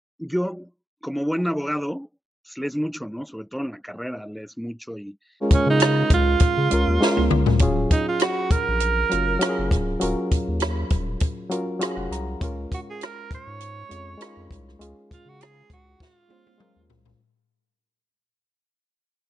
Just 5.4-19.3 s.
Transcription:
Already playing: G#3 C#4 F4 G#4 A#4
5.51 C#3 C#4, kick, closed hi-hat
5.66 C#3 D#4
5.80 cross-stick, closed hi-hat
6.10 C#2 F4, kick, closed hi-hat
6.40 kick, closed hi-hat
6.57 C#3
6.70 C#2 G#3 C#4 F4 A#4, closed hi-hat
6.87 D#2
7.01 G#3 C#4 F4 A#4, snare
7.17 C#2, high tom
7.31 C#2, mid tom
7.46 D2, floor tom
7.59 D#1 F#3 C#4 F4 G#4, kick, closed hi-hat
7.91 D#4, kick, closed hi-hat
8.09 F4
8.20 F#4, cross-stick, closed hi-hat
8.50 A#1 A#4, kick, closed hi-hat
8.68 A#1
8.80 closed hi-hat
9.10 F#1 F#3 C#4 F4 A#4, closed hi-hat
9.39 F#3 C#4 F4 F#4, cross-stick, closed hi-hat
9.49 G#4
9.58 F#1
9.71 D1, kick, cross-stick, closed hi-hat
10.00 D#1 F#3 C#4 F4 A#4, closed hi-hat
10.31 D#2, kick, closed hi-hat
10.48 D#2
10.60 cross-stick, closed hi-hat
10.90 D#1, kick, closed hi-hat
11.20 kick, closed hi-hat
11.50 F#3 C#4 F4 A#4, closed hi-hat
11.79 F#3 C#4 F4 G#4 F5, cross-stick, closed hi-hat
11.97 F1 F#5
12.11 C2 A#5, cross-stick, closed hi-hat
12.41 C#2 G#3 C#4 F4 A#4, kick, closed hi-hat
12.72 F#4, kick, closed hi-hat
12.90 G#4
13.01 A#4, cross-stick, closed hi-hat
13.31 G#2, kick, closed hi-hat
13.35 C#5
13.47 G#2
13.60 closed hi-hat
13.89 F2 G#3 C#4 F4 C#5, closed hi-hat
14.18 G#3 C#4 D#4 A#4, closed hi-hat
14.22 cross-stick
14.26 F4
14.37 F2
14.51 C2, kick, closed hi-hat
14.69 cross-stick
14.79 C#2 G#3 C#4 F4 G#4, closed hi-hat
15.11 C#3 F4, kick, closed hi-hat
15.26 C#3 F#4
15.41 G#4, cross-stick, closed hi-hat
15.70 C#2 F#4, kick, closed hi-hat
16.00 F4, kick, snare
16.28 G#3 C#4 F4 C5, high tom
16.47 high tom
16.58 G#3 C#4 F4 A#4, mid tom
16.76 D#2
16.90 C2, floor tom
17.05 floor tom

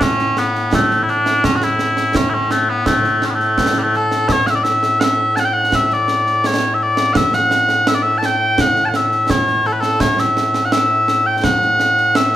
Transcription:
Already playing: A2
0.01 C#4, concert bass drum, snare
0.19 snare
0.37 B3, snare
0.55 snare
0.73 A3, concert bass drum, snare
0.91 snare
1.03 E4
1.08 D4, snare
1.26 snare
1.44 C#4, concert bass drum, snare
1.56 F#4
1.62 E4, snare
1.79 snare
1.97 snare
2.15 C#4, concert bass drum, snare
2.30 E4
2.34 C#4
2.51 A3, snare
2.70 B3
2.86 A3, concert bass drum, snare
3.04 snare
3.22 C#4, snare
3.30 B3
3.35 A3
3.40 snare
3.58 concert bass drum, snare
3.78 G3
3.83 A3
3.94 A4, snare
4.11 snare
4.29 C#5 E5, concert bass drum, snare
4.47 E5 F#5, snare
4.55 D5
4.63 E5, snare
4.83 snare
5.00 E5 F#5, snare
5.36 F#5 A5, snare
5.45 G5
5.53 F#5
5.72 E5, concert bass drum, snare
5.85 E5
5.90 D5, snare
6.08 snare
6.27 snare
6.44 C#5, snare
6.62 snare
6.74 E5
6.83 D5
6.97 snare
7.13 E5 F#5, concert bass drum, snare
7.33 F#5, snare
7.51 snare
7.69 snare
7.87 E5, snare
7.95 D5
8.02 E5
8.18 A5
8.23 G5, snare
8.58 F#5, concert bass drum, snare
8.76 snare
8.85 F#5 A5
8.94 E5, snare
9.12 snare
9.30 C#5, concert bass drum, snare
9.47 snare
9.65 A4, snare
9.73 B4
9.81 A4, snare
10.00 C#5, concert bass drum, snare
10.18 E5, snare
10.37 snare
10.54 snare
10.65 F#5
10.72 E5, snare
11.08 snare
11.26 G5
11.36 G5
11.44 F#5, concert bass drum, snare
11.62 snare
11.80 snare
11.98 snare
12.15 E5, snare

